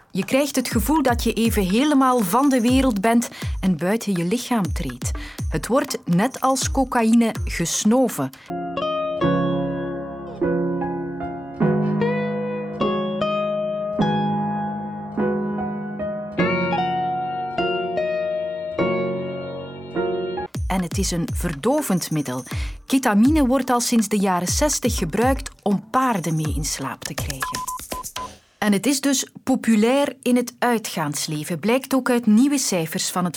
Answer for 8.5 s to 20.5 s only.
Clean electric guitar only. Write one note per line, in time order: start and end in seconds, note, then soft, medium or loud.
8.50 8.77 F5 medium
8.77 8.81 C#5 soft
8.82 9.19 D#5 medium
9.21 10.37 C#5 medium
12.01 12.76 B4 medium
12.81 13.21 C#5 medium
13.22 14.01 D#5 medium
14.02 15.56 G#5 medium
16.40 16.73 C#5 medium
16.73 16.78 G#5 soft
16.78 17.58 F#5 medium
17.58 17.99 F5 medium
17.97 18.78 D#5 medium
18.79 19.64 C#5 medium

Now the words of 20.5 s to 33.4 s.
en het is een verdovend middel. Ketamine wordt al sinds de jaren 60 gebruikt om paarden mee in slaap te krijgen. En het is dus populair in het uitgaansleven, blijkt ook uit nieuwe cijfers van het